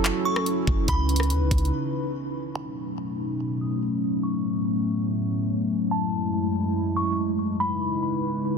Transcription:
Already playing: F#1 F#3 C#4 E4 F#4 A4 A5
0.04 clap, closed hi-hat
0.25 C#6
0.36 cross-stick
0.46 closed hi-hat
0.67 F#1, kick
0.88 C#2 C#3 D#4 B4 B5, kick, closed hi-hat
1.09 closed hi-hat
1.16 cross-stick, closed hi-hat
1.23 closed hi-hat
1.30 D#2, closed hi-hat
1.41 C#2
1.51 C#2, kick, closed hi-hat
1.58 closed hi-hat
1.65 closed hi-hat
2.55 B2 F#3 A3 C#4 D#4 B5
3.61 D#6
4.23 A2 B3 C#6
5.91 F#2 G#3 E4 A5
6.96 C#6
7.60 C#3 D#4 E4 B4 B5

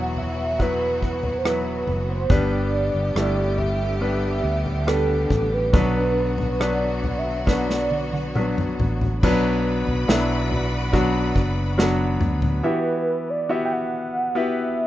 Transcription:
Already playing: E1 E3 F#3 B3 E4 F#4 B4 F#5
0.17 E5, floor tom
0.59 F#3 B3 E4 B4, kick
1.02 kick
1.23 floor tom
1.39 C5
1.45 F#3 B3 E4 B4, cross-stick
1.87 F#1, floor tom
2.09 C5
2.29 G1 G2 D3 G3 B3 D4 G4 B4 D5, kick, floor tom
2.94 G1
3.15 G1 G3 A3 D4 E4, cross-stick
3.23 B3
3.58 E5, floor tom
4.01 G3 B3 D4 B4
4.44 D2
4.66 floor tom
4.87 G3 B3 D4 A4 B4, cross-stick
5.30 A1, kick, floor tom
5.53 B4
5.73 B1 B2 F#3 B3 D4 F#4 B4, kick, floor tom
6.38 floor tom
6.60 F#3 B3 D4 B4 D5, cross-stick
7.04 floor tom
7.18 E5
7.46 F#3 B3 D4 B4 D5, kick, snare
7.70 snare
7.91 high tom
8.13 high tom
8.35 F#3 B3 D4 B4, mid tom
8.58 mid tom
8.79 A1, floor tom
9.01 floor tom
9.23 B1 B2 F#3 B3 D4 F#4 B4 D5 B5, kick, floor tom, crash
9.87 B1, floor tom
10.08 B1 F#3 B3 D4 E4, snare
10.51 floor tom
10.93 F#3 B3 D4 F#4, kick, floor tom
11.36 F#1, kick
11.78 F#3 B3 D4 F#4, snare
12.20 D2, mid tom
12.42 floor tom
12.63 E3 B3 E4 F#4 G4 B4 E5
13.30 D5
13.49 B3 E4 F#4 G4 E5
13.65 G5
13.73 F#5
14.35 B3 E4 F#4 G4 B4 E5

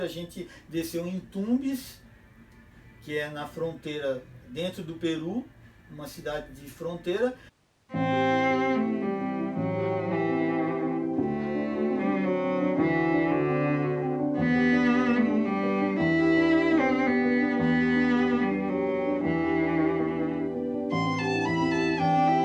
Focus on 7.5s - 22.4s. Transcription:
7.94 A1 C4 E4 C5 G5
8.12 G4
8.30 E4
8.49 G4
8.67 C4
8.75 A3
8.84 E4
9.02 G3 G4
9.21 C4
9.39 E4
9.56 A1 F#3
9.75 G4
9.92 E4
10.10 E3 G4
10.29 C4
10.47 E4
10.64 G4
10.83 C4
11.00 E4
11.18 D2 A3 D4 F#5
11.36 F#4
11.55 D4
11.72 F#4
11.90 C4
12.00 G3
12.07 D4
12.25 F#3 F#4
12.43 C4
12.61 D4
12.78 D2 E3
12.95 F#4
13.13 D4
13.31 D3 F#4
13.48 C4
13.67 D4
13.84 F#4
14.02 C4
14.19 D4
14.37 E2 B3 D4 B4 G5
14.55 G4
14.72 D4
14.90 G4
15.08 B3
15.17 A3
15.26 D4
15.45 G3 G4
15.63 B3
15.81 D4
15.99 E2 E4
16.18 G4
16.36 D4
16.53 G4
16.71 B3
16.80 C4
16.89 D4
17.06 B3 G4
17.25 B3
17.42 D4
17.59 E2 B3
17.78 G4
17.95 D4
18.15 G4
18.33 B3
18.42 G3
18.51 D4
18.69 F#3 G4
18.88 B3
19.07 D4
19.25 E2 E3 D4 B4 G5
19.43 G4
19.62 D4
19.81 G4
19.99 B3
20.18 D4
20.36 G4
20.55 B3
20.74 D4
20.92 A1 E4 G4 C5 C6
21.06 C4
21.18 G4 A5
21.33 E4
21.45 E2 E4 B5
21.60 C4
21.72 G4 A5
21.87 E4
21.99 E2 D4 G5
22.13 C4
22.27 E4 G4
22.41 E4

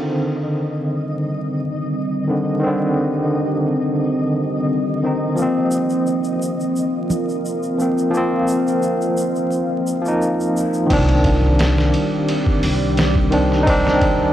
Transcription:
Already playing: D3 D#3 G3 C4 G4 D#5
2.27 D3 D#3 C4
2.60 D#3 C4
2.66 D3
5.03 D#3 C4 D#4
5.35 F3 A#3 F4 A#4 F5, shaker
5.42 C4
5.71 shaker
5.90 shaker
6.07 shaker
6.24 shaker
6.42 shaker
6.60 shaker
6.76 shaker
7.10 low conga, shaker
7.29 shaker
7.45 shaker
7.63 shaker
7.78 F3 A#3 C4, shaker
7.98 shaker
8.10 F3 A#3, shaker
8.17 C4
8.48 shaker
8.67 shaker
8.82 shaker
9.01 shaker
9.17 shaker
9.36 shaker
9.51 shaker
9.87 shaker
10.01 F3 A#3
10.05 D#4, shaker
10.22 shaker
10.40 shaker
10.57 shaker
10.74 shaker
10.86 D#3 C4, kick, crash, ride, impact
10.90 C2 G3 C4 D4 G4 D5
11.09 ride
11.24 kick, ride
11.59 snare, ride
11.78 snare
11.94 ride
12.29 ride
12.46 kick
12.63 C2, open hi-hat
12.97 snare, ride
13.15 kick
13.30 D#3 C4 D4, ride
13.52 snare
13.63 C4 D#4 D#6, kick
13.67 D4, ride
13.87 snare
14.01 kick, ride

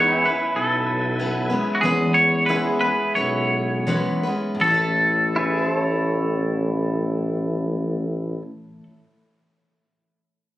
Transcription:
Already playing: E2 G#3 B3 C#4 D#4 E4 B4 C#5 F#5 G#5
0.10 E4 G5
0.21 B4 G#5
0.26 B3 C#4 B4
0.56 B1 A4
1.19 B3 C#4 B4
1.50 G#3 B3 C#4 B4
1.75 F#4
1.81 E2 E3 G#3 B3 C#4 G#4
1.86 B4
2.14 C#5
2.46 E2 E3 G#3 B3 C#4 E4 B4
2.50 G#4 B4
2.81 G#3 B3 C#4 B4
3.15 B1 G#3 B3 C#4 B4 C#5
3.87 E2 E3 G#3 B3 C#4 B4
4.23 G#3 B3 C#4 B4
4.55 A2
4.60 A1 E3 A3 A4
4.67 C#4 E4
4.74 A4
5.36 E4 G#4 B4
5.63 C5
5.70 A4
5.81 C#5

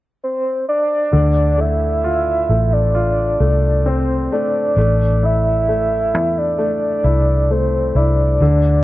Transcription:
0.23 C5
0.68 D5
1.13 D2 D3
1.58 A3 E5
2.04 F4
2.50 A1 A3
2.73 D5
2.95 F4
3.40 C2 A3
3.86 C4 C5
4.33 A3 D5
4.77 A1 A3
5.23 E4 E5
5.68 A3
6.14 E2 E4
6.38 D5
6.59 A3
7.04 C2 E4
7.51 A3 C5
7.95 C2 E4 D5
8.40 D2 D3

